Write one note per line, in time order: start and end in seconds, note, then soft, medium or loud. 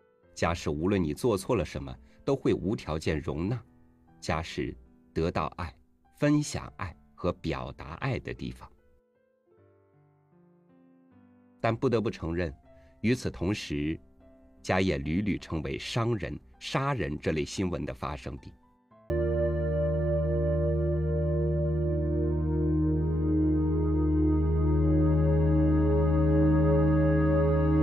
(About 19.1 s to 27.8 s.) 19.10 27.82 D#2 medium
19.10 27.82 D#3 medium
19.10 25.16 F4 medium
19.10 23.93 A#4 medium
19.10 21.80 D5 medium
21.80 27.82 D#4 medium
22.65 27.82 G#4 medium
24.59 27.82 C#5 medium